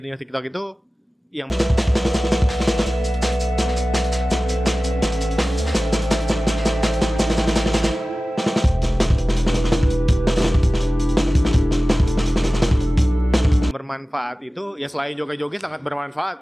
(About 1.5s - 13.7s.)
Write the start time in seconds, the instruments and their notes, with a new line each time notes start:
Already playing: sub bass B1, ambient pad A4 B4 D5 F#5, synth texture E5, riser
1.51 snare
1.59 snare, closed hi-hat, shaker
1.70 kick
1.77 snare, closed hi-hat, shaker
1.87 kick
1.95 snare, closed hi-hat, shaker
2.05 snare, closed hi-hat
2.14 sub bass B1, snare, closed hi-hat, shaker
2.24 snare
2.31 snare, closed hi-hat, shaker
2.42 kick
2.49 snare, closed hi-hat, open hi-hat
2.60 snare
2.67 sub bass A1, snare, closed hi-hat, shaker
2.77 snare, closed hi-hat
2.79 snare
2.86 sub bass B1, snare, closed hi-hat, shaker
3.04 closed hi-hat, shaker
3.14 closed hi-hat
3.22 snare, closed hi-hat, shaker
3.32 closed hi-hat
3.40 closed hi-hat, shaker
3.58 snare, closed hi-hat, shaker
3.68 snare
3.77 closed hi-hat, shaker
3.94 snare, closed hi-hat, shaker
4.04 closed hi-hat
4.12 snare, closed hi-hat, shaker
4.30 sub bass B1, snare, closed hi-hat, shaker
4.49 closed hi-hat, shaker
4.66 snare, closed hi-hat, shaker
4.84 closed hi-hat, shaker
5.02 sub bass A1, ambient pad C5 E5 G5, snare, closed hi-hat, shaker
5.12 closed hi-hat
5.21 closed hi-hat, shaker
5.31 closed hi-hat
5.38 sub bass B1, snare, closed hi-hat, open hi-hat
5.57 sub bass D2, closed hi-hat, shaker
5.66 snare
5.75 sub bass A1, snare, closed hi-hat, shaker
5.93 snare, closed hi-hat, shaker
6.02 closed hi-hat
6.11 snare, closed hi-hat, shaker
6.20 closed hi-hat
6.28 snare, shaker
6.47 snare, closed hi-hat, shaker
6.57 snare
6.65 snare, closed hi-hat, shaker
6.83 snare, closed hi-hat, shaker
6.93 closed hi-hat
7.00 sub bass A1, snare, closed hi-hat, shaker
7.19 sub bass A1, snare, closed hi-hat, shaker
7.30 snare, closed hi-hat
7.37 snare, shaker
7.47 snare, closed hi-hat
7.55 snare, closed hi-hat, shaker
7.66 snare
7.73 snare, closed hi-hat, shaker
7.83 snare, closed hi-hat, shaker
8.37 snare
8.46 snare
8.56 snare
8.64 sub bass E1, ambient pad D4 E4 G4 B4, kick, closed hi-hat, sub drop
8.82 snare, closed hi-hat
9.00 snare, closed hi-hat
9.10 kick
9.18 closed hi-hat
9.28 snare
9.37 closed hi-hat
9.46 snare
9.54 snare, closed hi-hat
9.64 snare
9.72 snare, closed hi-hat
9.83 kick
9.90 closed hi-hat
10.08 sub bass E1, kick, closed hi-hat
10.27 snare, closed hi-hat
10.36 snare, closed hi-hat
10.40 snare, closed hi-hat
10.44 snare, closed hi-hat
10.54 kick
10.63 kick, closed hi-hat
10.74 snare
10.80 ambient pad A4, closed hi-hat
11.00 closed hi-hat
11.09 closed hi-hat
11.17 sub bass F#1, snare, closed hi-hat
11.26 snare
11.35 sub bass A1, kick, closed hi-hat
11.45 snare
11.53 sub bass E1, kick, closed hi-hat
11.71 snare, closed hi-hat
11.89 snare, closed hi-hat
12.00 kick
12.07 closed hi-hat
12.17 snare
12.26 closed hi-hat
12.36 snare
12.44 snare, closed hi-hat
12.54 snare
12.62 snare, closed hi-hat
12.71 kick
12.80 sub bass E1, closed hi-hat
12.97 sub bass B1, ambient pad B3 F#4, kick, closed hi-hat
13.34 snare, closed hi-hat
13.45 kick
13.52 kick, closed hi-hat
13.62 snare